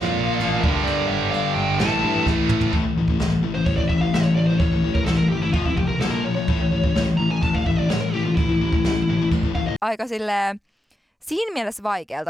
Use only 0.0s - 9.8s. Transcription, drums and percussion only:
0, 0, Header, 1, 2, 480
1, 0, Start_track
1, 0, Tempo, 465116
1, 905, Time_signature, 4, 2, 24, 8
1, 3789, Tempo, 470958
1, 9998, End_track
2, 0, Start_track
2, 0, Title_t, "Drums"
2, 415, Note_on_c, 9, 52, 74
2, 518, Note_off_c, 9, 52, 0
2, 657, Note_on_c, 9, 36, 117
2, 760, Note_off_c, 9, 36, 0
2, 898, Note_on_c, 9, 52, 71
2, 1001, Note_off_c, 9, 52, 0
2, 1380, Note_on_c, 9, 52, 71
2, 1483, Note_off_c, 9, 52, 0
2, 1851, Note_on_c, 9, 52, 68
2, 1858, Note_on_c, 9, 38, 125
2, 1954, Note_off_c, 9, 52, 0
2, 1961, Note_off_c, 9, 38, 0
2, 2337, Note_on_c, 9, 36, 87
2, 2342, Note_on_c, 9, 38, 65
2, 2441, Note_off_c, 9, 36, 0
2, 2445, Note_off_c, 9, 38, 0
2, 2573, Note_on_c, 9, 45, 101
2, 2676, Note_off_c, 9, 45, 0
2, 2693, Note_on_c, 9, 43, 104
2, 2796, Note_off_c, 9, 43, 0
2, 2818, Note_on_c, 9, 36, 111
2, 2822, Note_on_c, 9, 52, 57
2, 2921, Note_off_c, 9, 36, 0
2, 2925, Note_off_c, 9, 52, 0
2, 3177, Note_on_c, 9, 36, 84
2, 3281, Note_off_c, 9, 36, 0
2, 3299, Note_on_c, 9, 52, 65
2, 3306, Note_on_c, 9, 38, 115
2, 3402, Note_off_c, 9, 52, 0
2, 3409, Note_off_c, 9, 38, 0
2, 3780, Note_on_c, 9, 36, 116
2, 3782, Note_on_c, 9, 52, 65
2, 3882, Note_off_c, 9, 36, 0
2, 3884, Note_off_c, 9, 52, 0
2, 3899, Note_on_c, 9, 36, 86
2, 4001, Note_off_c, 9, 36, 0
2, 4019, Note_on_c, 9, 36, 93
2, 4121, Note_off_c, 9, 36, 0
2, 4262, Note_on_c, 9, 52, 63
2, 4270, Note_on_c, 9, 38, 107
2, 4364, Note_off_c, 9, 52, 0
2, 4371, Note_off_c, 9, 38, 0
2, 4732, Note_on_c, 9, 52, 61
2, 4734, Note_on_c, 9, 36, 114
2, 4834, Note_off_c, 9, 52, 0
2, 4836, Note_off_c, 9, 36, 0
2, 5092, Note_on_c, 9, 36, 93
2, 5194, Note_off_c, 9, 36, 0
2, 5204, Note_on_c, 9, 52, 65
2, 5211, Note_on_c, 9, 38, 113
2, 5306, Note_off_c, 9, 52, 0
2, 5313, Note_off_c, 9, 38, 0
2, 5686, Note_on_c, 9, 52, 59
2, 5692, Note_on_c, 9, 36, 123
2, 5787, Note_off_c, 9, 52, 0
2, 5794, Note_off_c, 9, 36, 0
2, 5812, Note_on_c, 9, 36, 84
2, 5914, Note_off_c, 9, 36, 0
2, 5931, Note_on_c, 9, 36, 92
2, 6033, Note_off_c, 9, 36, 0
2, 6165, Note_on_c, 9, 52, 57
2, 6172, Note_on_c, 9, 38, 114
2, 6267, Note_off_c, 9, 52, 0
2, 6274, Note_off_c, 9, 38, 0
2, 6648, Note_on_c, 9, 52, 58
2, 6653, Note_on_c, 9, 36, 103
2, 6750, Note_off_c, 9, 52, 0
2, 6755, Note_off_c, 9, 36, 0
2, 7014, Note_on_c, 9, 36, 81
2, 7116, Note_off_c, 9, 36, 0
2, 7138, Note_on_c, 9, 52, 61
2, 7145, Note_on_c, 9, 38, 115
2, 7239, Note_off_c, 9, 52, 0
2, 7247, Note_off_c, 9, 38, 0
2, 7617, Note_on_c, 9, 36, 120
2, 7618, Note_on_c, 9, 52, 63
2, 7719, Note_off_c, 9, 36, 0
2, 7720, Note_off_c, 9, 52, 0
2, 7738, Note_on_c, 9, 36, 93
2, 7840, Note_off_c, 9, 36, 0
2, 7858, Note_on_c, 9, 36, 92
2, 7959, Note_off_c, 9, 36, 0
2, 8094, Note_on_c, 9, 52, 66
2, 8102, Note_on_c, 9, 38, 106
2, 8196, Note_off_c, 9, 52, 0
2, 8204, Note_off_c, 9, 38, 0
2, 8579, Note_on_c, 9, 36, 106
2, 8580, Note_on_c, 9, 52, 64
2, 8680, Note_off_c, 9, 36, 0
2, 8682, Note_off_c, 9, 52, 0
2, 8940, Note_on_c, 9, 36, 91
2, 9042, Note_off_c, 9, 36, 0
2, 9058, Note_on_c, 9, 52, 69
2, 9065, Note_on_c, 9, 38, 119
2, 9160, Note_off_c, 9, 52, 0
2, 9167, Note_off_c, 9, 38, 0
2, 9542, Note_on_c, 9, 36, 118
2, 9543, Note_on_c, 9, 52, 68
2, 9643, Note_off_c, 9, 36, 0
2, 9645, Note_off_c, 9, 52, 0
2, 9660, Note_on_c, 9, 36, 89
2, 9762, Note_off_c, 9, 36, 0
2, 9782, Note_on_c, 9, 36, 92
2, 9884, Note_off_c, 9, 36, 0
2, 9998, End_track
0, 0, End_of_file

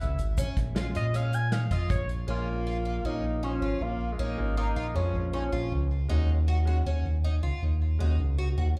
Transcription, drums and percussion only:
0, 0, Header, 1, 2, 480
1, 0, Start_track
1, 0, Key_signature, -5, "minor"
1, 0, Tempo, 381194
1, 476, Time_signature, 5, 2, 24, 8
1, 11077, End_track
2, 0, Start_track
2, 0, Title_t, "Drums"
2, 234, Note_on_c, 9, 82, 19
2, 237, Note_on_c, 9, 42, 62
2, 360, Note_off_c, 9, 82, 0
2, 363, Note_off_c, 9, 42, 0
2, 475, Note_on_c, 9, 36, 94
2, 475, Note_on_c, 9, 42, 79
2, 475, Note_on_c, 9, 82, 63
2, 601, Note_off_c, 9, 36, 0
2, 601, Note_off_c, 9, 42, 0
2, 601, Note_off_c, 9, 82, 0
2, 715, Note_on_c, 9, 36, 74
2, 716, Note_on_c, 9, 38, 34
2, 716, Note_on_c, 9, 42, 63
2, 841, Note_off_c, 9, 36, 0
2, 842, Note_off_c, 9, 38, 0
2, 842, Note_off_c, 9, 42, 0
2, 955, Note_on_c, 9, 38, 102
2, 955, Note_on_c, 9, 42, 78
2, 1081, Note_off_c, 9, 38, 0
2, 1081, Note_off_c, 9, 42, 0
2, 1195, Note_on_c, 9, 42, 64
2, 1321, Note_off_c, 9, 42, 0
2, 1436, Note_on_c, 9, 42, 82
2, 1437, Note_on_c, 9, 82, 20
2, 1562, Note_off_c, 9, 42, 0
2, 1563, Note_off_c, 9, 82, 0
2, 1675, Note_on_c, 9, 42, 64
2, 1675, Note_on_c, 9, 82, 51
2, 1801, Note_off_c, 9, 42, 0
2, 1801, Note_off_c, 9, 82, 0
2, 1913, Note_on_c, 9, 38, 108
2, 1913, Note_on_c, 9, 42, 76
2, 2039, Note_off_c, 9, 38, 0
2, 2039, Note_off_c, 9, 42, 0
2, 2153, Note_on_c, 9, 36, 71
2, 2153, Note_on_c, 9, 38, 35
2, 2153, Note_on_c, 9, 42, 60
2, 2279, Note_off_c, 9, 36, 0
2, 2279, Note_off_c, 9, 38, 0
2, 2279, Note_off_c, 9, 42, 0
2, 2391, Note_on_c, 9, 42, 77
2, 2391, Note_on_c, 9, 82, 20
2, 2393, Note_on_c, 9, 36, 102
2, 2517, Note_off_c, 9, 42, 0
2, 2517, Note_off_c, 9, 82, 0
2, 2519, Note_off_c, 9, 36, 0
2, 2634, Note_on_c, 9, 42, 53
2, 2760, Note_off_c, 9, 42, 0
2, 11077, End_track
0, 0, End_of_file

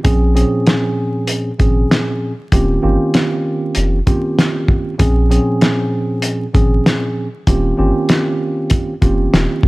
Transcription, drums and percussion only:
0, 0, Header, 1, 2, 480
1, 0, Start_track
1, 0, Tempo, 618557
1, 37, Time_signature, 4, 2, 24, 8
1, 7507, End_track
2, 0, Start_track
2, 0, Title_t, "Drums"
2, 35, Note_on_c, 9, 42, 92
2, 38, Note_on_c, 9, 36, 119
2, 113, Note_off_c, 9, 42, 0
2, 115, Note_off_c, 9, 36, 0
2, 284, Note_on_c, 9, 42, 49
2, 362, Note_off_c, 9, 42, 0
2, 517, Note_on_c, 9, 42, 73
2, 523, Note_on_c, 9, 38, 109
2, 594, Note_off_c, 9, 42, 0
2, 600, Note_off_c, 9, 38, 0
2, 989, Note_on_c, 9, 42, 87
2, 1066, Note_off_c, 9, 42, 0
2, 1238, Note_on_c, 9, 42, 54
2, 1239, Note_on_c, 9, 36, 86
2, 1315, Note_off_c, 9, 42, 0
2, 1317, Note_off_c, 9, 36, 0
2, 1485, Note_on_c, 9, 38, 112
2, 1486, Note_on_c, 9, 42, 74
2, 1562, Note_off_c, 9, 38, 0
2, 1563, Note_off_c, 9, 42, 0
2, 1956, Note_on_c, 9, 42, 90
2, 1958, Note_on_c, 9, 36, 114
2, 2033, Note_off_c, 9, 42, 0
2, 2035, Note_off_c, 9, 36, 0
2, 2436, Note_on_c, 9, 42, 74
2, 2442, Note_on_c, 9, 38, 105
2, 2514, Note_off_c, 9, 42, 0
2, 2520, Note_off_c, 9, 38, 0
2, 2908, Note_on_c, 9, 42, 86
2, 2985, Note_off_c, 9, 42, 0
2, 3158, Note_on_c, 9, 42, 55
2, 3159, Note_on_c, 9, 36, 88
2, 3235, Note_off_c, 9, 42, 0
2, 3237, Note_off_c, 9, 36, 0
2, 3403, Note_on_c, 9, 38, 111
2, 3404, Note_on_c, 9, 42, 75
2, 3481, Note_off_c, 9, 38, 0
2, 3482, Note_off_c, 9, 42, 0
2, 3635, Note_on_c, 9, 36, 85
2, 3713, Note_off_c, 9, 36, 0
2, 3875, Note_on_c, 9, 42, 91
2, 3878, Note_on_c, 9, 36, 115
2, 3953, Note_off_c, 9, 42, 0
2, 3955, Note_off_c, 9, 36, 0
2, 4124, Note_on_c, 9, 42, 51
2, 4201, Note_off_c, 9, 42, 0
2, 4356, Note_on_c, 9, 42, 75
2, 4362, Note_on_c, 9, 38, 109
2, 4434, Note_off_c, 9, 42, 0
2, 4440, Note_off_c, 9, 38, 0
2, 4829, Note_on_c, 9, 42, 87
2, 4906, Note_off_c, 9, 42, 0
2, 5079, Note_on_c, 9, 42, 53
2, 5080, Note_on_c, 9, 36, 89
2, 5157, Note_off_c, 9, 42, 0
2, 5158, Note_off_c, 9, 36, 0
2, 5325, Note_on_c, 9, 38, 111
2, 5326, Note_on_c, 9, 42, 72
2, 5402, Note_off_c, 9, 38, 0
2, 5403, Note_off_c, 9, 42, 0
2, 5797, Note_on_c, 9, 42, 92
2, 5799, Note_on_c, 9, 36, 120
2, 5875, Note_off_c, 9, 42, 0
2, 5876, Note_off_c, 9, 36, 0
2, 6277, Note_on_c, 9, 42, 74
2, 6283, Note_on_c, 9, 38, 107
2, 6354, Note_off_c, 9, 42, 0
2, 6361, Note_off_c, 9, 38, 0
2, 6750, Note_on_c, 9, 42, 85
2, 6760, Note_on_c, 9, 36, 93
2, 6827, Note_off_c, 9, 42, 0
2, 6837, Note_off_c, 9, 36, 0
2, 6999, Note_on_c, 9, 42, 55
2, 7000, Note_on_c, 9, 36, 86
2, 7077, Note_off_c, 9, 36, 0
2, 7077, Note_off_c, 9, 42, 0
2, 7244, Note_on_c, 9, 38, 111
2, 7245, Note_on_c, 9, 42, 74
2, 7322, Note_off_c, 9, 38, 0
2, 7323, Note_off_c, 9, 42, 0
2, 7475, Note_on_c, 9, 36, 91
2, 7507, Note_off_c, 9, 36, 0
2, 7507, End_track
0, 0, End_of_file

